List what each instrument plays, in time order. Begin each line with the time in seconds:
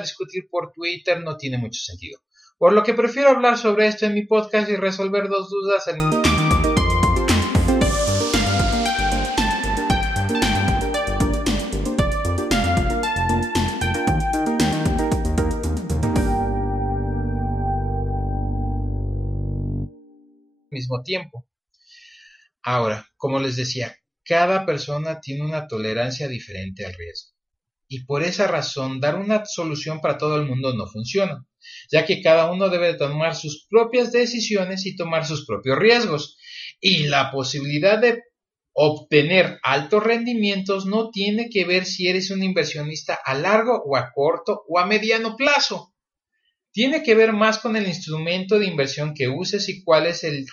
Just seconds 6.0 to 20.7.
Already playing: analog polysynth D#6
6.00 analog synth bass D#3
6.12 synth keys A#3 D#4 G4 A#4 D#5, closed hi-hat
6.24 analog synth bass D#2, analog polysynth D6, snare, clap, closed hi-hat
6.38 analog synth bass D#3, closed hi-hat
6.51 analog synth bass D#2, synth keys A#4 C5, kick, closed hi-hat
6.64 synth keys A#3 D#4 G4 A#4 D#5, closed hi-hat
6.77 analog synth bass F2, analog polysynth C6, kick, closed hi-hat
6.90 analog synth bass F2, closed hi-hat
7.03 analog synth bass F2, synth keys A4 C5, kick, closed hi-hat
7.16 synth keys C4 F4 G4 A4 C5, closed hi-hat
7.29 analog synth bass F2, snare, clap, closed hi-hat
7.42 closed hi-hat
7.55 analog synth bass F2, synth keys A4 C5, kick, open hi-hat
7.68 synth keys C4 F4 G4 A4 C5, closed hi-hat
7.81 analog synth bass G1, analog polysynth D5, kick, closed hi-hat, downlifter
7.94 closed hi-hat
8.07 analog synth bass G2, synth keys G4 A#4, closed hi-hat
8.20 synth keys A#3 D4 G4 A#4, closed hi-hat
8.33 analog synth bass G1, analog polysynth F5, snare, closed hi-hat
8.46 analog synth bass G2, closed hi-hat
8.59 analog synth bass G1, synth keys G4 A#4, kick, closed hi-hat
8.72 synth keys A#3 D4 G4 A#4, closed hi-hat
8.86 analog polysynth G5, closed hi-hat
8.98 analog synth bass G1, closed hi-hat
9.11 analog synth bass G1, synth keys A#3 D4 G4 C5, closed hi-hat
9.25 closed hi-hat
9.37 analog synth bass G1, analog polysynth A5, snare, closed hi-hat
9.51 closed hi-hat
9.64 analog synth bass G1, synth keys G4 A#4, closed hi-hat
9.77 synth keys A#3 D4 G4 A#4, closed hi-hat
9.90 analog synth bass G1, analog polysynth G5, kick, closed hi-hat
10.03 closed hi-hat
10.16 analog synth bass G2, synth keys G4 C5, closed hi-hat
10.29 synth keys A#3 D4 G4 A#4, closed hi-hat
10.35 analog polysynth A5
10.42 analog synth bass G1, analog polysynth G5, snare, closed hi-hat
10.55 analog synth bass G2, closed hi-hat
10.68 analog synth bass G1, synth keys G4 A#4, kick, closed hi-hat
10.81 synth keys A#3 D4 G4 A#4, closed hi-hat
10.94 analog polysynth D5, closed hi-hat
11.07 analog synth bass G1, closed hi-hat
11.20 analog synth bass G1, synth keys A#3 D4 G4 A#4, kick, closed hi-hat
11.34 closed hi-hat
11.46 analog synth bass G1, snare, closed hi-hat
11.60 closed hi-hat
11.73 analog synth bass G1, synth keys G4 A#4, closed hi-hat
11.85 synth keys A#3 D4 G4 C5, closed hi-hat
11.98 analog synth bass F1, analog polysynth D5, kick, closed hi-hat
12.12 closed hi-hat
12.25 analog synth bass F2, synth keys F4 A#4, closed hi-hat
12.38 synth keys A#3 D4 F4 G4, closed hi-hat
12.51 analog synth bass F1, analog polysynth F5, snare, closed hi-hat
12.64 analog synth bass F2, closed hi-hat
12.77 analog synth bass F1, synth keys F4 A4, kick, closed hi-hat
12.90 synth keys A#3 D4 F4 A#4, closed hi-hat
13.03 analog polysynth A5, closed hi-hat
13.16 analog synth bass F1, closed hi-hat
13.29 analog synth bass F1, synth keys A#3 D4 F4 A#4, closed hi-hat
13.43 closed hi-hat
13.55 analog synth bass F1, snare, closed hi-hat
13.68 closed hi-hat
13.81 analog synth bass F1, synth keys F4 A#4, analog polysynth G5, closed hi-hat
13.94 synth keys A#3 D4 F4 A#4, closed hi-hat
14.07 analog synth bass D#2, kick, closed hi-hat
14.20 closed hi-hat
14.33 analog synth bass D#3, synth keys G4 A#4, closed hi-hat
14.46 synth keys A#3 D#4 G4 A#4, closed hi-hat
14.59 analog synth bass D#2, snare, closed hi-hat
14.72 analog synth bass D#3, closed hi-hat
14.85 analog synth bass D#2, synth keys G4 A#4, kick, closed hi-hat
14.98 synth keys A#3 D#4 G4 A#4, closed hi-hat
15.12 kick, closed hi-hat
15.25 analog synth bass D#2, closed hi-hat
15.38 analog synth bass D#2, synth keys A#3 D#4 G4 A#4, kick, closed hi-hat
15.51 closed hi-hat
15.63 analog synth bass D#2, closed hi-hat, high tom
15.77 closed hi-hat, mid tom
15.90 analog synth bass D#2, synth keys G4 A#4, closed hi-hat, mid tom
16.03 synth keys A#3 D#4 G4 A#4, closed hi-hat, floor tom
16.14 analog synth bass G1, synth keys A#3 D4 G4, analog polysynth G5, kick, open hi-hat
16.18 synth keys A#4